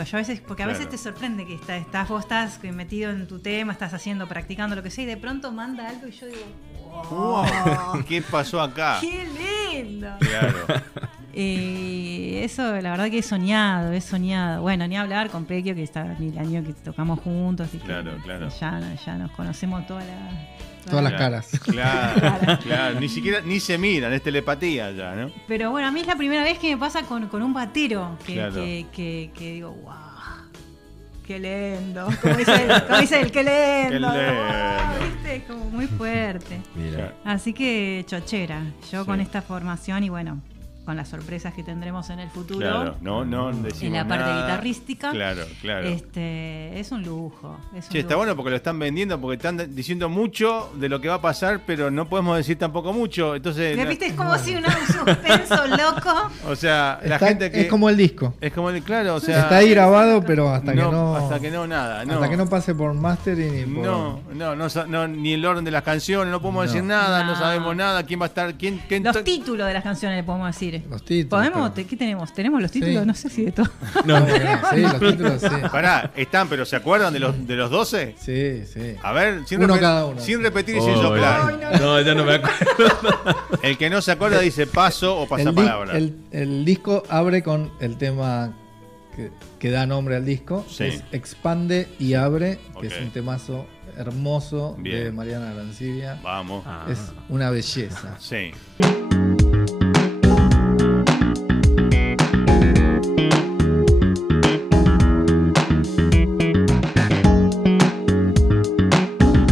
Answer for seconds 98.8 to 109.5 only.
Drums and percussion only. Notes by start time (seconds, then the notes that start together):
98.83 snare, clap, closed hi-hat
99.11 closed hi-hat
99.39 kick, closed hi-hat
99.68 closed hi-hat
99.95 snare, clap, closed hi-hat
100.23 kick, open hi-hat
100.37 kick
100.51 kick, closed hi-hat
100.79 closed hi-hat
101.07 snare, clap, closed hi-hat
101.36 closed hi-hat
101.63 kick, closed hi-hat
101.91 kick, closed hi-hat
102.19 snare, clap, closed hi-hat
102.48 kick, open hi-hat
102.61 kick
102.76 kick, closed hi-hat
103.03 closed hi-hat
103.32 snare, clap, closed hi-hat
103.60 closed hi-hat
103.88 kick, closed hi-hat
104.16 closed hi-hat
104.43 snare, clap, closed hi-hat
104.72 kick, open hi-hat
104.86 kick
105.00 kick, closed hi-hat
105.28 closed hi-hat
105.56 snare, clap, closed hi-hat
105.84 open hi-hat
106.12 kick, closed hi-hat
106.40 closed hi-hat
106.68 snare, closed hi-hat
106.83 snare
106.96 snare, open hi-hat
107.11 snare
107.24 kick, closed hi-hat
107.52 closed hi-hat
107.80 snare, clap, closed hi-hat
108.08 closed hi-hat
108.36 kick, closed hi-hat
108.64 closed hi-hat
108.92 snare, clap, closed hi-hat
109.20 kick, open hi-hat
109.34 kick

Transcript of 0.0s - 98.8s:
Yo a veces, porque a veces te sorprende que está- estás, vos estás metido en tu tema, estás haciendo, practicando lo que sea, y de pronto manda algo y yo digo, wow, ¿Qué pasó acá? ¡Qué lindo! Claro. Eh, eso, la verdad que he soñado, he soñado. Bueno, ni hablar con Pequio, que está el año que tocamos juntos. Y que- Claro, claro. ya, ya nos conocemos toda la, Todas las caras. Claro, claro. Ni siquiera, ni se miran, es telepatía ya, ¿no? Pero bueno, a mí es la primera vez que me pasa con, con un batero, que, Claro. que, que- que digo, wow, qué lindo. Como dice él, como dice él, qué lindo. Qué. Wow, ¿viste? Es como muy fuerte. Mira. Así que chochera, yo Sí. con esta formación y bueno, con las sorpresas que tendremos en el futuro. Claro, no, no decimos En la parte nada. guitarrística. Claro, claro. Este, es un lujo. Es un Che, está lujo. bueno porque lo están vendiendo, porque están diciendo mucho de lo que va a pasar, pero no podemos decir tampoco mucho. Entonces, no- ¿Viste? Es como si un suspenso loco. o sea, la Está- gente que Es como el disco. es como el claro, o sea, Está ahí grabado, pero hasta que no. hasta que no nada, no. Hasta que no pase por mastering y por. No, no, no, sa- no, ni el orden de las canciones, no podemos No. decir nada, no. No. sabemos nada, quién va a estar, quién, quién Los títulos de las canciones le podemos decir. Los títulos. ¿Podemos? pero- ¿Qué tenemos? ¿Tenemos los títulos? Sí. No sé si de todo. No, no, sí, los títulos sí. Pará, están, pero ¿se acuerdan de los de los 12? Sí, sí. A ver, sin, Uno cada uno. sin repetir y sin soplar. ya. no, ya no me acuerdo. El que no se acuerda dice paso o El, pasa di- palabra. el- el disco abre con el tema que, que da nombre al disco. Sí. Es Expande y Abre, que es un temazo hermoso de. Mariana Arancibia. Vamos. Ah. Es una belleza. Sí.